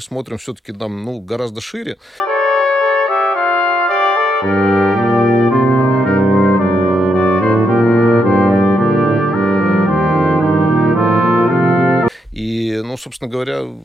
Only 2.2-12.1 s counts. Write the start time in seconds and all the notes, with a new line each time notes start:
2.27 A4 C#5
2.81 A4
3.08 G4 E5
3.35 F4 F5
3.89 G4 D5
4.17 A4
4.43 G2 G4 A#4
4.96 A#2 D5
5.51 C3 F4 C5
5.79 D#4
6.05 G2 A#4
6.31 C5
6.59 F#2 D4 D5
7.13 F#4 D5
7.41 A2 C5
7.68 A#2 G4 A#4
7.95 D4
8.23 G2 G4 C5
8.51 D5
8.78 A#2 D3 D4 G4
9.06 A2
9.32 G2 G3 D4 A#4
9.60 F3
9.86 D#2 D#3 G4 C5
10.14 F2
10.41 G2 D#4 G4
10.68 A#2
10.95 A2 F3 F4 A4
11.22 A#2
11.49 C3 F3 A4 F5
11.76 C3
12.03 A#2 G3 A#4 D5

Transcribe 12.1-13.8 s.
И, ну, собственно говоря,